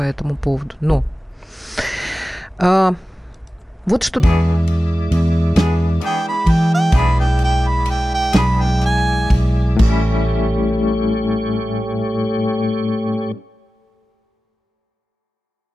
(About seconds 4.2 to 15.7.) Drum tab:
CC |------------|x-----------|
RD |xxxxxxxxxxxx|------------|
SD |---o-----o--|------------|
BD |o----oo----o|o-----------|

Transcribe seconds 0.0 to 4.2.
этому поводу. Но а, вот что